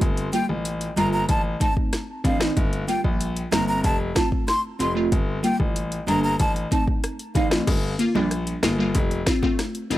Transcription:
0.01 G1, kick, closed hi-hat
0.17 closed hi-hat
0.33 G3 A#3 F4 G5, closed hi-hat
0.49 A1
0.65 closed hi-hat
0.81 closed hi-hat
0.96 G1 G3 A#3 F4 A#5, closed hi-hat
1.13 A#5
1.29 A1 A5, kick, closed hi-hat
1.60 A3 C4 D#4 A5, kick, closed hi-hat
1.77 kick
1.93 cross-stick, snare, closed hi-hat
2.24 A1 C4 D4 F5, kick, closed hi-hat
2.40 A3 C4 D#4, cross-stick, snare
2.57 G1, kick, closed hi-hat
2.73 closed hi-hat
2.88 G3 A#3 F4 G5, closed hi-hat
3.04 A#1, kick
3.21 closed hi-hat
3.37 closed hi-hat
3.52 G1 G3 A#3 C4 A#5, cross-stick, snare, closed hi-hat
3.68 A#5
3.84 F1 A5, kick, closed hi-hat
4.15 A3 C4 F4 A5, kick, cross-stick, snare, closed hi-hat
4.32 kick
4.48 C6, cross-stick, snare, closed hi-hat
4.79 F1 C4 F4 C6, closed hi-hat
4.95 A3 C4 F4
5.12 G1, kick, closed hi-hat
5.43 G3 A#3 F4 G5, closed hi-hat
5.60 A1, kick
5.76 closed hi-hat
5.92 closed hi-hat
6.07 G1 G3 A#3 D4 A#5, closed hi-hat
6.24 A#5
6.40 A1 A5, kick, closed hi-hat
6.56 closed hi-hat
6.71 A3 C4 D#4 A5, kick, closed hi-hat
6.88 kick
7.04 cross-stick, closed hi-hat
7.19 closed hi-hat
7.35 A1 C4 D#4 F5, kick, closed hi-hat
7.51 A3 C4 F4, cross-stick, snare
7.67 G1, kick, closed hi-hat, crash, high bongo
7.99 A#3 F4, closed hi-hat
8.15 A#1 G3 A#3 D4, high bongo
8.31 cross-stick, closed hi-hat
8.47 closed hi-hat
8.63 G1 A#3 F4, cross-stick, snare, closed hi-hat, high bongo
8.78 G3 A#3 F4
8.95 F1, kick, closed hi-hat, high bongo
9.11 closed hi-hat
9.26 C4 F4, kick, cross-stick, snare, closed hi-hat
9.42 A3 C4 F4, kick, high bongo
9.59 cross-stick, snare, closed hi-hat
9.75 closed hi-hat
9.90 F1 C4 F4, closed hi-hat, low bongo

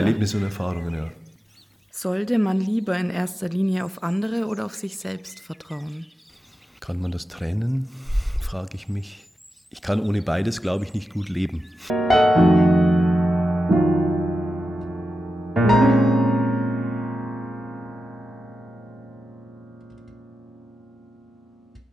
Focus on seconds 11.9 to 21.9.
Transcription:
Already playing: C3 F#3 A#3 D#4 F#4 A#4 C5 C#5 D#5
12.10 A4 D#5 F#5
12.35 F2 D#3 A3 F#4
13.69 D#3 F#3 F4
15.56 A#2
15.65 G#3
15.69 C4 A#5
15.82 C#4

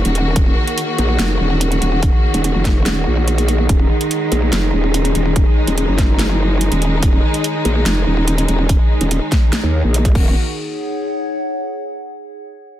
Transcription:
Already playing: D#3 A#3 D#4 F#4 G#4 C#5 F#5
0.05 D#1, closed hi-hat
0.15 closed hi-hat
0.36 D#1, kick, closed hi-hat
0.68 closed hi-hat
0.78 closed hi-hat
0.98 A#1, closed hi-hat
1.19 F1, snare, closed hi-hat
1.40 D#1
1.61 closed hi-hat
1.72 closed hi-hat
1.82 D#1, closed hi-hat
2.03 kick, closed hi-hat
2.34 D#1, closed hi-hat
2.44 closed hi-hat
2.55 F1
2.65 kick, snare, closed hi-hat
2.86 D#1, snare, closed hi-hat
3.07 A#1
3.28 closed hi-hat
3.38 closed hi-hat
3.48 closed hi-hat
3.69 D#1 G#3 D#4, kick, closed hi-hat
4.01 closed hi-hat
4.11 closed hi-hat
4.29 A#1 G#5, closed hi-hat
4.53 F1, snare, closed hi-hat
4.73 D#1
4.94 closed hi-hat
5.05 closed hi-hat
5.15 D#1, closed hi-hat
5.36 kick, closed hi-hat
5.67 D#1, closed hi-hat
5.78 closed hi-hat
5.88 F#1
5.98 kick, snare, closed hi-hat
6.19 snare, closed hi-hat
6.61 closed hi-hat
6.72 D#1, closed hi-hat
6.82 closed hi-hat
7.03 D#1, kick, closed hi-hat
7.34 closed hi-hat
7.44 closed hi-hat
7.65 A#1, closed hi-hat
7.86 F1, snare, closed hi-hat
8.07 D#1
8.28 closed hi-hat
8.38 closed hi-hat
8.48 D#1, closed hi-hat
8.69 kick, closed hi-hat
9.01 D#1, closed hi-hat
9.11 closed hi-hat
9.32 kick, snare, closed hi-hat
9.53 snare, closed hi-hat
9.63 D#2
9.84 A#1
9.94 closed hi-hat
10.05 kick, closed hi-hat
10.15 D#1 D#3 A#3 D#4 F#4, kick, crash
10.22 G#4
10.49 C#5
10.55 F#5

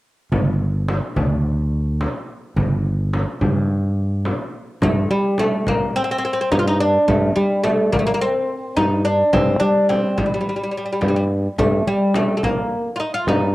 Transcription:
0.32 G1, darbuka dum, frame drum
0.88 darbuka tek, frame drum
1.16 D2, frame drum, darbuka dum
2.01 darbuka tek, frame drum
2.56 G1, frame drum, darbuka dum
3.13 darbuka tek, frame drum
3.41 G2, frame drum, darbuka dum
4.25 darbuka tek, frame drum
4.82 G2 A3, frame drum
5.10 G3
5.38 A3, frame drum
5.67 A#3, frame drum
5.96 C4
6.04 C4
6.11 C4
6.18 C4
6.25 C4
6.33 C4
6.41 C4
6.52 G2 D#4, frame drum
6.59 F4
6.67 D#4
6.80 D4
7.08 G2 A3, frame drum
7.36 G3
7.63 A3, frame drum
7.92 A#3, frame drum
7.99 A3
8.07 A#3
8.14 A#3
8.21 C4
8.77 G2 D#4, frame drum
9.05 D4
9.33 G2 C4, frame drum
9.60 G3 D4
9.89 C4, frame drum
10.18 G3, frame drum
10.26 G3
10.34 G3
10.41 G3
10.49 G3
10.56 G3
10.64 G3
10.71 G3
10.77 G3
10.86 G3
10.93 G3
11.01 G2 G3, frame drum
11.08 G3
11.16 G3
11.58 G2 A3, frame drum
11.87 G3
12.14 A3, frame drum
12.37 A3
12.43 A#3, frame drum
12.96 D#4 F4
13.14 F4
13.27 G2 D#4, frame drum

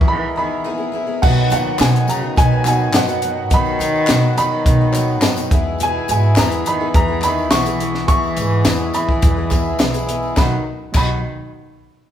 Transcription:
Already playing: E2 B2 E3 G#3 B3 E4 G#4 A#4 E5 F#5
0.01 kick
0.08 E3 B3 E4 G#4 E5 B5
0.36 D#3 E3 B3 E4 G#4 B5
0.64 E3 B3 E4 G#4 E5
0.78 B3 E4 G#4
0.92 E3 B3 E4 G#4
0.96 E5
1.07 B3 E4 G#4
1.22 B1 B2 D#3 F#3 B3 D#4 F#4 B4 D#5 F#5, kick, crash, tambourine
1.36 tambourine
1.50 A#2 D#3 F#3 B3 D#4 F#4 B4 D#5 F#5, closed hi-hat, tambourine
1.64 tambourine
1.78 B2 F#3 B3 D#4 F#4 B4 D#5 G#5, snare, clap, closed hi-hat, tambourine
1.96 closed hi-hat
2.06 C#3 F#3 B3 D#4 B4 D#5 A#5, closed hi-hat, tambourine
2.10 F#4
2.21 B3 D#4 F#4
2.35 B2 F#3 B3 D#4 B4 D#5 G#5, kick, closed hi-hat, tambourine
2.51 B3 D#4 F#4
2.64 B2 F#3 B3 D#4 F#4 B4 F#5 G#5, clap, closed hi-hat, tambourine
2.79 tambourine
2.92 F#2 B2 F#3 B3 D#4 F#4 D#5 F#5, snare, clap, closed hi-hat, tambourine
3.08 B3 D#4 F#4, closed hi-hat, tambourine
3.22 F#3 B3 D#4 F#4 B4 D#5, closed hi-hat
3.50 B1 B2 D#3 F#3 B3 D#4 F#4 B4 D#5 B5, kick, closed hi-hat, tambourine
3.65 tambourine
3.79 D#3 F#3 B3 D#4 F#4 B4 D#5, closed hi-hat, tambourine
3.95 tambourine
4.07 B2 F#3 B3 D#4 F#4 B4 D#5, snare, clap, closed hi-hat, tambourine
4.23 tambourine
4.35 D#3 F#3 B3 D#4 F#4 B4 C#5 B5, closed hi-hat, tambourine
4.51 B3 D#4 F#4
4.64 B2 F#3 B3 D#4 B4 D#5, kick, closed hi-hat, tambourine
4.81 B3 D#4 F#4
4.91 F#3 B3 D#4 B4 C#5, clap, closed hi-hat, tambourine
4.95 B3 D#4 F#4
5.08 tambourine
5.20 F#2 B2 F#3 B3 D#4 B4 D#5, snare, clap, closed hi-hat, tambourine
5.25 F#4
5.37 B3 D#4 F#4, closed hi-hat, tambourine
5.50 E2 E3 G#3 B3 E4 G#4 B4 E5, kick, closed hi-hat
5.54 G#4
5.79 B2 E3 B3 E4 G#4, closed hi-hat, tambourine
5.83 G#5
6.07 G#2 E3 G#3 B3 E4 G#4 B4 E5 G#5, closed hi-hat, tambourine
6.12 B2
6.23 tambourine
6.36 E2 E3 G#3 B3 E4 G#4 B4 D#5 A#5, snare, clap, closed hi-hat, tambourine
6.52 closed hi-hat
6.65 D#3 E3 G#3 B3 E4 G#4 B4 E5 B5, closed hi-hat
6.80 B3 E4 G#4
6.94 E2 E3 G#3 B3 E4 B4 A#5, kick, closed hi-hat, tambourine
7.08 B3 E4 G#4
7.21 D#3 E3 G#3 B3 E4 G#4 B4 B5, clap, closed hi-hat, tambourine
7.26 E5
7.38 tambourine
7.50 B1 E3 G#3 B3 E4 G#4 B4 F#5 C#6, snare, clap, closed hi-hat, tambourine
7.65 B3 E4 G#4, closed hi-hat, tambourine
7.80 E2 E3 G#3 B3 E4 G#4 B4 E5, closed hi-hat
7.95 snare
8.08 E2 E3 G#3 B3 E4 G#4 B4 E5 C#6, kick, closed hi-hat, tambourine
8.24 tambourine
8.36 G#2 E3 G#3 B3 E4 B4 E5, closed hi-hat, tambourine
8.40 G#4
8.65 E2 E3 G#3 B3 E4 G#4 B4 E5, snare, clap, closed hi-hat, tambourine
8.80 tambourine
8.92 E3 G#3 B3 E4 B4 E5 B5, closed hi-hat, tambourine
8.97 E4 G#4
9.09 B3 E4 G#4, kick
9.21 E2 G#3 B3 E4 B4, kick, closed hi-hat, tambourine
9.37 B3 E4 G#4
9.50 E3 G#3 B3 E4 B4 E5, kick, clap, closed hi-hat, tambourine
9.54 G#4
9.65 tambourine
9.79 B1 E3 G#3 B3 E4 G#4 B4 E5, snare, clap, closed hi-hat, tambourine
9.94 B3 E4 G#4, closed hi-hat, tambourine
10.06 E3 G#3 B3 E4 B4 E5, closed hi-hat
10.10 B3 E4 G#4
10.23 tambourine
10.35 B1 B2 D#3 F#3 D#4 B4 D#5 B5, kick, snare, clap, tambourine
10.39 B2 D#3 F#3 B3 D#4 F#4
10.92 B1 B2 D#3 F#3 B3 D#4 B4 D#5, kick, clap, crash, tambourine
10.97 F#4 B5

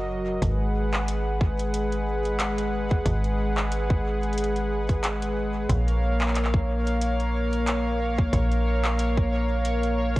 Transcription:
Already playing: F#1 F#3 F#4 A#4 D#5
0.42 G#1 G#3 G#4 B4 F#5, kick, closed hi-hat
0.93 clap
1.08 closed hi-hat
1.41 kick
1.59 closed hi-hat
1.74 closed hi-hat
1.92 closed hi-hat
2.25 closed hi-hat
2.40 clap, closed hi-hat
2.58 closed hi-hat
2.91 kick
3.06 G#1, kick, closed hi-hat
3.24 closed hi-hat
3.57 clap
3.72 closed hi-hat
3.90 kick
4.23 closed hi-hat
4.33 closed hi-hat
4.38 closed hi-hat
4.44 closed hi-hat
4.56 closed hi-hat
4.89 kick, closed hi-hat
5.04 clap, closed hi-hat
5.22 closed hi-hat
5.69 A#1 A#3 A#4 C#5 F5, kick, closed hi-hat
5.88 closed hi-hat
6.21 clap
6.28 clap
6.35 clap, closed hi-hat
6.45 clap
6.54 kick
6.87 closed hi-hat
7.01 closed hi-hat
7.20 closed hi-hat
7.53 closed hi-hat
7.67 clap, closed hi-hat
8.19 kick
8.33 A#1, kick, closed hi-hat
8.52 closed hi-hat
8.85 clap
8.99 closed hi-hat
9.17 kick
9.65 closed hi-hat
9.83 closed hi-hat

